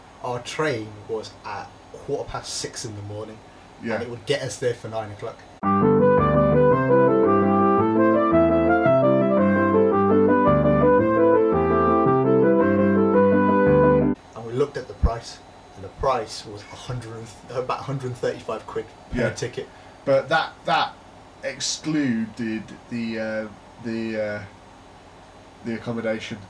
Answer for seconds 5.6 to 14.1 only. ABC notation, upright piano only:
X:1
M:6/8
L:1/8
Q:3/8=112
K:G
V:1 name="Upright piano"
G,, [D,G,B,] [D,G,B,] D,, [D,G,B,] [D,G,B,] | C, [G,CE] [G,CE] G,, [G,CE] [G,CE] | A,, [A,CE] [A,CE] E,, [A,CE] [A,CE] | C, [G,CE] [G,CE] G,, [G,CE] [G,CE] |
G,, [G,B,D] [G,B,D] D,, [G,B,D] [G,B,D] | A,, [A,CE] [A,CE] E,, [A,CE] [A,CE] | C, [G,CE] [G,CE] G,, [G,CE] [G,CE] | G,, [G,B,D] [G,B,D] D,, [G,B,D] [G,B,D] |]